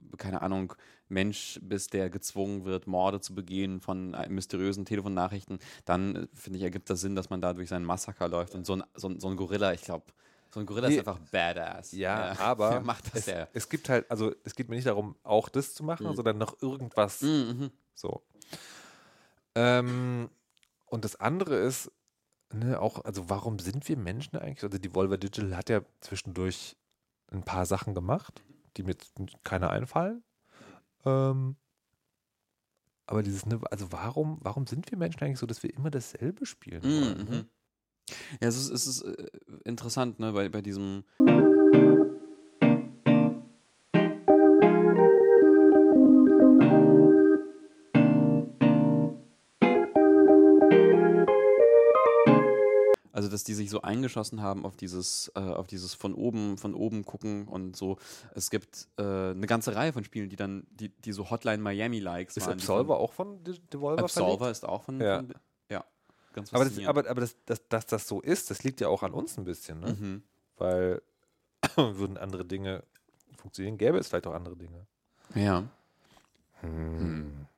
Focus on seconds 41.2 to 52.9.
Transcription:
41.26 hollow-body jazz guitar C3 D#3 A#3 D4, tonewheel organ D4 F4
41.38 tonewheel organ D#4 G4
41.73 hollow-body jazz guitar C3 D#3 A#3 D4
42.62 hollow-body jazz guitar C3 D#3 A#3 D4
43.06 hollow-body jazz guitar C3 D#3 A#3 D4
43.94 hollow-body jazz guitar F3 G#3 D#4 G4
44.28 tonewheel organ D#4 G4
44.62 hollow-body jazz guitar F3 G#3 D#4, tonewheel organ F4 G#4
44.96 tonewheel organ G4 A#4
45.17 tonewheel organ G4 A#4
45.38 tonewheel organ D#4 G4
45.72 tonewheel organ D#4 G4
45.92 tonewheel organ C4 D#4
46.06 tonewheel organ C4 D#4
46.27 tonewheel organ D#4 G4
46.40 tonewheel organ C4 D#4
46.59 hollow-body jazz guitar C3 D#3 A#3 D4, tonewheel organ D4 F4
46.71 tonewheel organ D#4 G4
47.95 hollow-body jazz guitar C3 D#3 A#3 D4
48.61 hollow-body jazz guitar C3 D#3 A#3 D4
49.62 hollow-body jazz guitar G3 B3 F4 G#4
49.75 tonewheel organ F4 G#4
49.96 tonewheel organ D#4 G4
50.28 tonewheel organ D#4 G4
50.61 tonewheel organ D#4 G4
50.71 hollow-body jazz guitar F3 G#3 D#4 G4, tonewheel organ G4 A#4
50.93 tonewheel organ F4 G#4
51.28 tonewheel organ G#4 C5
51.59 tonewheel organ A#4 D5
51.95 tonewheel organ C5 D#5
52.06 tonewheel organ A#4 D5
52.26 hollow-body jazz guitar C3 D#3 A#3 D4, tonewheel organ G#4 C5

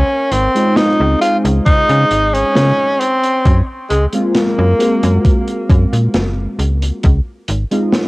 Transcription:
Already playing: tenor saxophone C#4
0.32 fm bass G#1, tenor saxophone C4, closed hi-hat
0.55 synth keys G#3 C4 D#4 F4, closed hi-hat
0.76 tenor saxophone D#4, snare, closed hi-hat
1.00 fm bass C#2
1.20 synth keys G#3 D#4 G#4 C5, tenor saxophone F4, closed hi-hat
1.45 fm bass C#2, closed hi-hat
1.66 fm bass C#3, tenor saxophone D#4, kick, closed hi-hat
1.89 fm bass C#3, closed hi-hat
2.11 fm bass G#1, closed hi-hat
2.33 tenor saxophone C#4, closed hi-hat
2.55 fm bass C#3, snare, closed hi-hat
3.00 tenor saxophone C4, closed hi-hat
3.23 closed hi-hat
3.45 fm bass F#2, kick, closed hi-hat
3.90 fm bass C#2, tenor saxophone G#3, closed hi-hat
4.12 synth keys G#3 A#3 C4 F4, closed hi-hat
4.34 tenor saxophone A#3, snare, closed hi-hat
4.59 fm bass F#2
4.78 synth keys G#3 A#3 C4 F#4, closed hi-hat
5.03 fm bass F#2, closed hi-hat
5.25 kick, closed hi-hat
5.48 closed hi-hat
5.70 fm bass F#2, kick, closed hi-hat
5.93 fm bass A#2, closed hi-hat
6.14 fm bass F#1, snare, closed hi-hat
6.59 fm bass C#2, closed hi-hat
6.82 closed hi-hat
7.03 fm bass C#2, kick, closed hi-hat
7.48 fm bass G#1, closed hi-hat
7.71 synth keys G#3 C4 D#4 F4, closed hi-hat
7.92 snare, closed hi-hat

